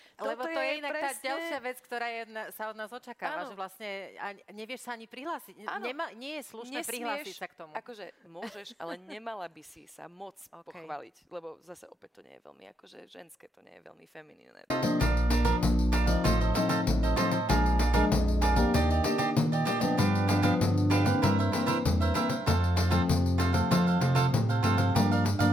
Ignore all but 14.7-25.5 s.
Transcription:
Already playing: C3 C4 D#4 F4 A4
14.70 A4 C5 D#5
14.82 F3 A#3 D4 A4 C5 D#5, pandeiro
15.00 A#1 A#2 D4 A#4 D5 F5, pandeiro
15.17 pandeiro
15.30 D4 A#4 D5 F5, pandeiro
15.44 F3 A#3 D4 A#4 D5 F5, pandeiro
15.63 A#1 F3, pandeiro
15.79 pandeiro
15.92 D4 A#4 D5 F5, pandeiro
16.06 F3 C4 D#4 A#4 D5 F5, pandeiro
16.24 A1 A2 F4 A4 C5 D#5, pandeiro
16.41 A4 C5 D#5, pandeiro
16.54 F3 C4 D#4 F4 A4 C5 D#5, pandeiro
16.69 F4 A4 C5 D#5, pandeiro
16.87 A1 A2, pandeiro
17.03 A4 C5 D#5, pandeiro
17.16 F3 C4 D#4 F4 A4 C5 D#5, pandeiro
17.31 A4 C5 D#5, pandeiro
17.49 A#1 A#2 F3 G#3 D4 G#4 A#4 D5 F5, pandeiro
17.66 pandeiro
17.79 G#4 A#4 D5 F5, pandeiro
17.93 F3 G#3 D4 G#4 A#4 D5 F5, pandeiro
18.12 A#1 F2, pandeiro
18.28 pandeiro
18.41 G#4 A#4 D5 F5, pandeiro
18.56 A#3 D4 G4 A#4 D5 F5, pandeiro
18.74 D#2 D#3 D4 G4 D5 D#5, pandeiro
18.90 G4 D5 D#5, pandeiro
19.04 A#3 D4 G4 D5 D#5, pandeiro
19.18 D4 G4 D5 D#5, pandeiro
19.37 A#2 D#3, pandeiro
19.52 G4 D5 D#5, pandeiro
19.65 A#3 D4 G4 D5 D#5, pandeiro
19.80 F3 B3 D4 G4 D5 D#5, pandeiro
19.97 G2 D4 G4 B4 F5, pandeiro
20.15 pandeiro
20.28 F3 B3 D4 G4 B4 F5, pandeiro
20.42 F3 B3 D4 G4 B4 F5, pandeiro
20.60 G2 D3, pandeiro
20.78 pandeiro
20.90 D4 G4 B4 F5, pandeiro
21.05 E3 A#3 C4 G4 B4 F5, pandeiro
21.22 G2 E4 A#4 C5 E5, pandeiro
21.39 A#4 C5 E5, pandeiro
21.52 E3 A#3 C4 E4 A#4 C5 E5, pandeiro
21.66 E4 A#4 C5 E5, pandeiro
21.85 E2 G2, pandeiro
22.00 A#4 C5 E5, pandeiro
22.14 E3 A#3 C4 E4 A#4 C5 E5, pandeiro
22.29 A#4 C5 E5, pandeiro
22.46 F2 F3 A3 C4 F4 A4 C5 F5, pandeiro
22.64 pandeiro
22.76 F4 A4 C5 F5, pandeiro
22.90 F3 A3 C4 F4 A4 C5 F5, pandeiro
23.09 F2 C3, pandeiro
23.26 pandeiro
23.38 F4 A4 C5 F5, pandeiro
23.53 F3 A3 C4 A4 C5 F5, pandeiro
23.71 F2 F3 F4 A4 C5 F5, pandeiro
23.87 A4 C5 F5, pandeiro
24.00 C3 F3 A3 C4 F4 A4 C5 F5, pandeiro
24.15 F4 A4 C5 F5, pandeiro
24.33 A2 C3, pandeiro
24.49 A4 C5 F5, pandeiro
24.63 G2 F3 A3 C4 F4 A4 C5 F5, pandeiro
24.77 A4 C5 F5, pandeiro
24.95 G2 F3 A#3 D4 G4 A#4 D5 F5, pandeiro
25.11 A#4 D5 F5, pandeiro
25.25 muted cavaquinho stroke, pandeiro
25.39 G2 F3 A#3 D4 A#4 D5 F5, pandeiro

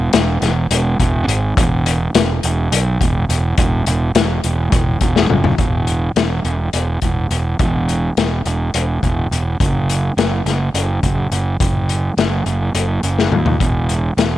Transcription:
0.13 E1, snare, closed hi-hat
0.42 E1, snare, closed hi-hat
0.70 E1, closed hi-hat
0.99 E1, kick, closed hi-hat
1.27 G#1, closed hi-hat
1.57 E1, kick, closed hi-hat
1.86 closed hi-hat
2.15 E1, snare, closed hi-hat
2.43 E1, closed hi-hat
2.72 B1, closed hi-hat
3.01 E1, kick, closed hi-hat
3.29 E1, closed hi-hat
3.58 E1, kick, closed hi-hat
3.87 E1, closed hi-hat
4.15 E1, snare, closed hi-hat
4.44 E1, closed hi-hat
4.72 E1, kick, closed hi-hat
5.01 E1, kick, closed hi-hat
5.16 snare
5.30 F#1, mid tom
5.44 floor tom
5.58 E1, kick, closed hi-hat
5.87 closed hi-hat
6.16 E1, snare, closed hi-hat
6.44 E1, closed hi-hat
6.73 E1, closed hi-hat
7.02 E1, kick, closed hi-hat
7.30 E1, closed hi-hat
7.59 E1, kick, closed hi-hat
7.89 closed hi-hat
8.17 E1, snare, closed hi-hat
8.45 E1, closed hi-hat
8.74 E1, closed hi-hat
9.02 E1, kick, closed hi-hat
9.31 E1, closed hi-hat
9.60 F#1, kick, closed hi-hat
9.89 closed hi-hat
10.17 F#1, snare, closed hi-hat
10.45 F#1, snare, closed hi-hat
10.74 F#1, closed hi-hat
11.03 F#1, kick, closed hi-hat
11.31 F#1, closed hi-hat
11.60 F#1, kick, closed hi-hat
11.89 closed hi-hat
12.17 F#1, snare, closed hi-hat
12.46 F#1, closed hi-hat
12.74 F#1, closed hi-hat
13.03 F#1, closed hi-hat
13.19 snare
13.31 D#2, mid tom
13.46 floor tom
13.60 E1, kick, closed hi-hat
13.89 closed hi-hat
14.17 E1, snare, closed hi-hat

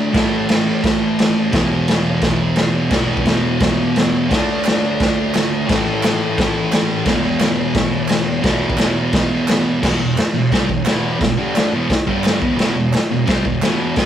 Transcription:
Already playing: D3 A3 D4
0.13 A2 E3 A3, kick, snare, crash
0.49 snare, crash
0.84 kick, snare, crash
1.19 snare, crash
1.51 E2 B2 E3, kick, snare, crash
1.88 snare, crash
2.22 kick, snare, crash
2.56 snare, crash
2.90 E2 B2 E3, kick, snare, crash
3.17 kick
3.26 snare, crash
3.60 kick, snare, crash
3.96 snare, crash
4.30 D3 A3 D4, kick, snare, crash
4.64 snare, clap, crash
5.00 kick, snare, crash
5.34 snare, clap, crash
5.67 A2 E3 A3, kick, snare, crash
6.03 snare, clap, crash
6.38 kick, snare, crash
6.72 snare, clap, crash
7.05 E2 B2 E3, kick, snare, crash
7.39 snare, clap, crash
7.75 kick, snare, crash
8.08 snare, clap, crash
8.42 E2 B2 E3, kick, snare, crash
8.70 kick
8.77 snare, clap, crash
9.13 kick, snare, crash
9.48 snare, clap, crash
9.81 E2 B2 E3, kick, snare, crash
9.99 E2 B2
10.17 snare, clap, crash
10.34 E2 B2
10.52 C3 G3 C4, kick, snare, crash
10.69 E2 B2, kick
10.85 E2 B2 E3, snare, clap, crash
11.19 E2 B2, kick, snare, crash
11.37 G2 D3 G3
11.55 D3 A3 D4, snare, clap, crash
11.73 E2 B2 E3
11.90 muted distorted electric guitar stroke, kick, snare, crash
12.07 G2 D3 G3, kick
12.23 snare, clap, crash
12.41 E2 B2 E3, kick
12.57 E2 B2 E3, snare, crash
12.76 E2 B2
12.93 snare, clap, crash
13.11 E2 B2
13.26 C3 G3 C4, kick, snare, crash
13.45 E2 B2, kick
13.62 E2 B2 E3, snare, clap, crash
13.96 B2 F#3 B3, kick, snare, crash

